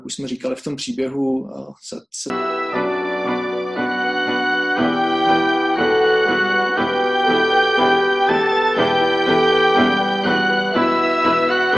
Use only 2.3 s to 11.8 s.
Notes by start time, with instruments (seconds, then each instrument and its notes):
Already playing: grand piano B1 B3 D4 B4, clarinet E4, french horn section G4, violin section E5 E6, flute section E5, oboe E5
2.49 grand piano B4
2.72 double bass section B1, grand piano F#2, cello section B2, clarinet D4, viola section D4 B4, french horn section F#4, oboe D5, violin section D5 D6, flute section D5
3.01 grand piano B4
3.25 double bass section B1, cello section B2, grand piano B3, viola section D4 B4
3.53 grand piano B4
3.74 double bass section B1, cello section B2, grand piano B3, viola section D4 B4, french horn section D4, clarinet F#4, oboe F#5, violin section F#5 F#6, flute section F#5
4.04 grand piano B4
4.27 double bass section B1, cello section B2, grand piano B3, viola section D4 B4
4.53 grand piano B4
4.76 double bass section E1, cello section E2, grand piano E2, viola section E4 B4, french horn section E4, clarinet G4, oboe G5, violin section G5 G6, flute section G5
5.04 grand piano B4
5.27 double bass section E1, cello section E2, grand piano B3, viola section E4 B4
5.53 grand piano B4
5.76 double bass section E1, cello section E2, grand piano B3, viola section E4 B4, clarinet F#4, french horn section A4, oboe F#5, violin section F#5 F#6, flute section F#5
6.04 grand piano B4
6.27 double bass section E1, cello section E2, french horn section G3, grand piano B3, viola section E4 B4
6.53 grand piano B4
6.76 double bass section E1, cello section E2, grand piano B2, viola section E4 B4, clarinet G4, french horn section B4, violin section G5 G6, oboe G5, flute section G5
7.01 grand piano B4
7.25 cello section E2, grand piano B3, viola section E4 B4, french horn section A4
7.29 double bass section E1
7.51 grand piano B4
7.76 cello section E2, grand piano B3, viola section E4 B4, french horn section G4
7.80 double bass section E1
8.03 grand piano B4
8.27 double bass section E1, cello section E2, grand piano B3, viola section E4 B4, clarinet A4, violin section A5 A6, flute section A5, oboe A5
8.52 grand piano B4
8.76 double bass section E1, grand piano E2, cello section E2, viola section E4 B4, clarinet G4, french horn section B4, violin section G5 G6, flute section G5, oboe G5
9.01 grand piano E4
9.25 double bass section E1, cello section E2, grand piano B3, viola section E4 B4, french horn section A4
9.51 grand piano B4
9.75 double bass section E1, cello section E2, french horn section G3, grand piano B3, viola section E4 B4
10.00 grand piano B4
10.25 double bass section E1, cello section E2, grand piano B3, viola section E4 B4, clarinet F#4, violin section F#5 F#6, flute section F#5, oboe F#5
10.49 grand piano B4
10.73 double bass section E1, cello section E2, grand piano B2, viola section E4 B4, clarinet E4, french horn section B4, flute section E5, violin section E5, oboe E5
10.77 violin section E6
10.99 grand piano B4
11.24 double bass section E1, cello section E2, grand piano B3, viola section E4 B4
11.48 clarinet F#4, grand piano B4, flute section F#5, violin section F#5 F#6, oboe F#5
11.72 cello section E2, grand piano B3, viola section E4, french horn section A4, flute section G5, violin section G5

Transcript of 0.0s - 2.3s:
už jsme říkali v tom příběhu, se, se